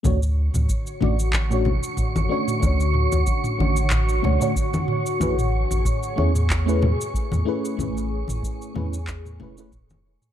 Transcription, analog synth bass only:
X:1
M:4/4
L:1/16
Q:"Swing 16ths" 1/4=93
K:Dlyd
V:1 name="Analog synth bass" clef=bass
D,,3 D,, z2 A,,,4- A,,, z2 A,,, z2 | D,,3 D,, z2 A,,,4 D,, z4 z | A,,,3 A,,, z2 E,,4- E,, z2 E,, z2 | A,,,3 A,,, z2 E,,4 E,,,4- E,,, z |]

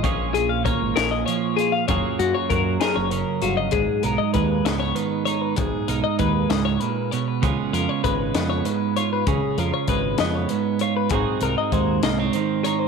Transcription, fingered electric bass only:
X:1
M:6/8
L:1/16
Q:3/8=65
K:G#dor
V:1 name="Fingered electric bass" clef=bass
A,,,4- A,,, G,,, A,,,2 z4 | F,,, z F,, z F,,2 z F,,,2 z =G,,,2 | G,,, z B,,, z D,,2 C,,2 z4 | G,,, z B,,, z D,,2 C,,2 z4 |
C,, z E,, z G,,,2 E,,2 z4 | C,, z E,, z G,,,2 E,,2 z4 | G,,, z ^B,,, z D,,2 B,,,2 z4 |]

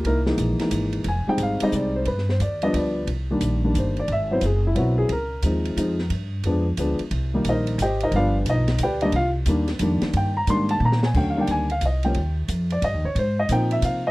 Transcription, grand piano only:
X:1
M:3/4
L:1/16
Q:"Swing" 1/4=178
K:Cm
V:1 name="Grand piano"
[B,^D=EB]2 z8 z2 | a2 g2 f2 e2 d2 c2 | =B2 c2 d2 e2 d3 z | z8 c2 d2 |
=e2 c2 A2 =E2 _G2 A2 | B12 | z12 | z4 [EBce]4 [Gceg]2 [EBce]2 |
[F=Bdf]2 z2 [Ee]4 [GBdg]2 [Ee]2 | [Ff]2 z8 z2 | g2 b2 c'2 =a2 b2 _a2 | (3g2 f2 g2 a2 f2 e2 g2- |
g2 z4 d2 e2 _d2 | c2 e2 g2 =e2 f2 _e2 |]
V:2 name="Grand piano"
z2 [=E,^G,B,^D]4 [E,G,B,D]6 | z2 [G,A,CE]4 [G,A,CE]6 | z6 [F,G,=B,D]6 | z2 [E,G,B,D]4 [E,G,B,D]6 |
z2 [_G,=B,C=E]2 z4 [G,B,CE]4 | z4 [F,A,CE]4 [F,A,CE]2 z2 | z4 [F,A,=B,D]2 z2 [F,A,B,D]2 z2 | z2 [E,G,B,E]6 z4 |
[F,G,=B,D]6 z4 [E,G,_B,D]2 | z4 [E,G,B,D]2 z2 [E,G,B,D]4- | [E,G,B,D]2 z2 [E,G,B,D]6 z2 | [D,^F,=A,_D]2 [E,G,B,=D]4 z4 [=F,G,B,_D]2 |
z12 | z4 [F,B,CE]6 z2 |]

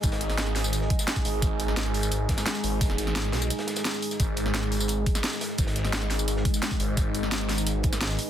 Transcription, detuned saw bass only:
X:1
M:4/4
L:1/8
Q:1/4=173
K:G#m
V:1 name="Detuned saw bass" clef=bass
G,,,4- G,,, z2 G,,, | G,,,4- G,,, G,,, z G,,,- | G,,, G,,,2 B,,, z4 | G,,,4- G,,, z3 |
G,,,4- G,,, z2 G,,, | G,,,4- G,,, G,,,2 z |]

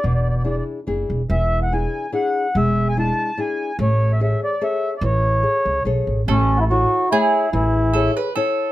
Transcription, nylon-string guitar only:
X:1
M:3/4
L:1/8
Q:1/4=145
K:A
V:1 name="Nylon-string guitar"
B,,2 [DEG]2 [DEG]2 | E,2 [DEG]2 [DEG]2 | G,2 [G,DE]2 [DEG]2 | A,2 [GAc]2 [GAc]2 |
E,2 [GAc]2 [GAc]2 | A,2 [EAc]2 [A,Gc]2 | E,2 [GAc]2 [EAc]2 |]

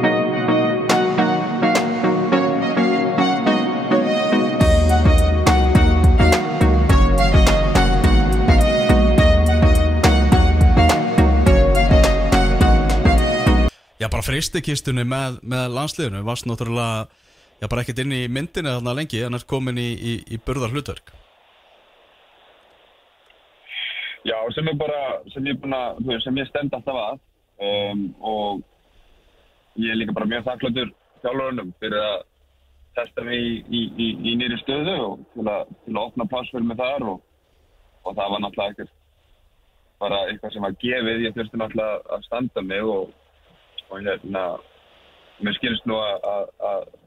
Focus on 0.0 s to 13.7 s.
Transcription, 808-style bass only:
X:1
M:4/4
L:1/16
Q:"Swing 16ths" 1/4=105
K:Ebm
V:1 name="808-style bass" clef=bass
z16 | z16 | E,,6 D,,2 E,,3 E,, z2 D,,2 | G,,,6 F,,,2 A,,,3 A,,, z2 B,,,2 |
E,,6 D,,2 E,,3 E,, z2 D,,2 | G,,,6 F,,,2 A,,,3 A,,, z2 B,,,2 |]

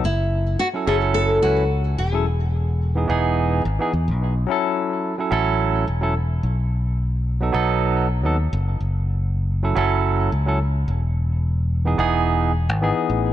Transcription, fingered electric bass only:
X:1
M:4/4
L:1/16
Q:"Swing 16ths" 1/4=108
K:Alyd
V:1 name="Fingered electric bass" clef=bass
F,,,4 z2 F,,,4 C,,4 E,,,2- | E,,,6 E,,,4 G,,, z E,, B,,,3 | z6 A,,,4 E,,,4 B,,,2- | B,,,6 B,,,4- B,,, D,,2 F,,,2 F,,,- |
F,,,6 F,,,4 C,,4 E,,,2- | E,,,6 E,,,4- E,,, G,,,2 z A,,,2 |]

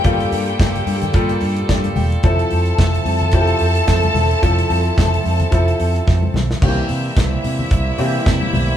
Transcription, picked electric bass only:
X:1
M:4/4
L:1/8
Q:"Swing 16ths" 1/4=110
K:F
V:1 name="Picked electric bass" clef=bass
G,,, G,, G,,, G,, G,,, G,, G,, E,,, | F,,, F,, F,,, F,, F,,, F,, F,, E,,, | F,,, F,, F,,, F,, F,,, F,, F,, =B,,, | C,, C, C,, C, C,, C, C, =B,,, |]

